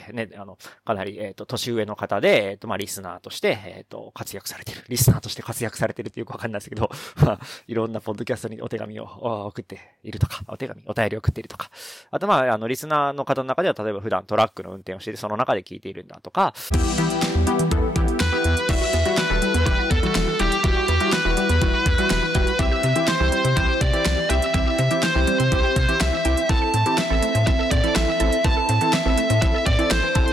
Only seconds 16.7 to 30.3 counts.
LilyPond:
<<
  \new Staff \with { instrumentName = "Lead electric guitar" } { \time 4/4 \key e \minor \tempo 4 = 123 r2. b'4 | e''4 b'4 b'8 a'4 g'8 | g'4 b'2 b'4 | e''4 c''4 c''8 d''4 e''8 |
e''4 c''2 e''4 | a''4 e''4 e''8 d''8 e''4 | a''4 e''4 e''8 d''8 c''4 | }
  \new Staff \with { instrumentName = "Analog polysynth" } { \time 4/4 \key e \minor <b e' g'>16 r16 <b e' g'>8. r16 <b e' g'>16 r16 <b e' a'>16 r16 <b e' g'>8 r16 <b e' g'>8 r16 | <g e' fis'>8 r16 <g e' fis'>16 r16 <g e' a'>8 r16 <g e' g'>8 r16 <g e' fis'>8 r16 <g e' g'>16 r16 | <g e' fis'>8 r16 <g e' fis'>16 r16 <g e' fis'>8 r16 <g e' fis'>8 r16 <g e' fis'>8 r16 <g e' fis'>16 r16 | <c' e' g'>8 r16 <c' e' g'>16 r16 <c' e' g'>8 r16 <c' e' g'>8 r16 <c' e' g'>8 r16 <c' e' g'>16 r16 |
<c' e' g'>8 r16 <c' e' g'>16 r16 <c' e' g'>8 r16 <c' e' g'>8 r16 <c' e' g'>8 r16 <c' e' g'>16 r16 | <c' e' a'>8 r16 <c' e' g'>16 r16 <c' e' a'>8 r16 <c' e' a'>8 r16 <c' e' a'>8 r16 <c' e' a'>16 r16 | <c' e' b'>8 r16 <c' e' a'>16 r16 <c' e' a'>8 r16 <c' e' a'>8 r16 <c' e' a'>8 r16 <c' e' a'>16 r16 | }
  \new Staff \with { instrumentName = "Analog synth pad" } { \time 4/4 \key e \minor <e g b g'>1 | r1 | r1 | r1 |
r1 | r1 | r1 | }
  \new Staff \with { instrumentName = "Synth arpeggio sound" } { \clef bass \time 4/4 \key e \minor r1 | e16 fis'16 b16 e16 e16 e16 g16 b16 e16 fis'16 b16 e16 e16 e16 g''16 r16 | e16 fis'16 b16 e16 e16 e16 g16 b16 e16 fis'16 b16 e16 e16 e16 g''16 r16 | e16 g'16 c'16 e16 e16 e16 g16 c'16 e16 g'16 c'16 e16 e16 e16 g''16 r16 |
e16 g'16 c'16 e16 e16 e16 g16 c'16 e16 g'16 c'16 e16 e16 e16 g''16 r16 | e16 a'16 c'16 e16 e16 e16 a16 c'16 e16 a'16 c'16 e16 e16 e16 a''16 r16 | e16 a'16 c'16 e16 e16 e16 a16 c'16 e16 a'16 c'16 e16 e16 e16 a''16 r16 | }
  \new Staff \with { instrumentName = "Analog synth bass" } { \clef bass \time 4/4 \key e \minor e,16 r16 e16 r8 e,16 r16 e16 e,16 r16 e16 r16 e,16 r16 e,16 r16 | e,,16 r16 e,16 r8 e,,16 r16 e,16 e,,16 r16 e,16 r16 e,,16 r16 e,,16 r16 | e,,16 r16 e,16 r8 e,,16 r16 e,16 e,,16 r16 e,16 r16 e,,16 r16 e,,16 r16 | c,16 r16 c16 r8 c,16 r16 c16 c,16 r16 c16 r16 c,16 r16 c,16 r16 |
c,16 r16 c16 r8 c,16 r16 c16 c,16 r16 c16 r16 c,16 r16 c,16 r16 | a,,16 r16 a,16 r8 a,,16 r16 a,16 a,,16 r16 a,16 r16 a,,16 r16 a,,16 r16 | a,,16 r16 a,16 r8 a,,16 r16 a,16 a,,16 r16 a,16 r16 a,,16 r16 a,,16 r16 | }
  \new DrumStaff \with { instrumentName = "Drums" } \drummode { \time 4/4 <cymc hh bd>8 hh16 hh16 <hh sn>8 hh16 hh16 <hh bd>8 <hh bd>16 hh16 <hh sn>8 hh16 hh16 | <cymc hh bd>8 hh16 hh16 <hh sn>8 hh16 hh16 <hh bd>8 <hh bd>16 hh16 <hh sn>8 hh16 hh16 | <hh bd>8 hh16 hh16 <hh sn>8 hh16 hh16 <hh bd>8 <hh bd>16 hh16 <hh sn>8 <hh bd>16 hh16 | <hh bd>8 hh16 hh16 <hh sn>8 hh16 hh16 <hh bd>8 <hh bd>16 hh16 <hh sn>8 hh16 hh16 |
<hh bd>8 hh16 hh16 <hh sn>8 hh16 hh16 <hh bd>8 <hh bd>16 hh16 <hh sn>8 hh16 hh16 | <hh bd>8 hh16 hh16 <hh sn>8 hh16 hh16 <hh bd>8 <hh bd>16 hh16 <hh sn>8 hh16 hh16 | <hh bd>8 hh16 hh16 <hh sn>8 hh16 hh16 <hh bd>8 <hh bd>16 hh16 <hh sn>8 <hh bd>16 hh16 | }
>>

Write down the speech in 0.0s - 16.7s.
ね、あの、かなり、えっ、ー、と、年上の方で、えっ、ー、と、まあ、リスナーとして、えっ、と、活躍されてる。リスナーとして活躍されてるってよくわかんないですけど、まあ、いろんなポッドキャストにお手紙を送っているとか、お手紙、お便りを送っているとか。あと、まあ、あの、リスナーの方の中では、例えば普段トラックの運転をしてて、その中で聞いているんだとか、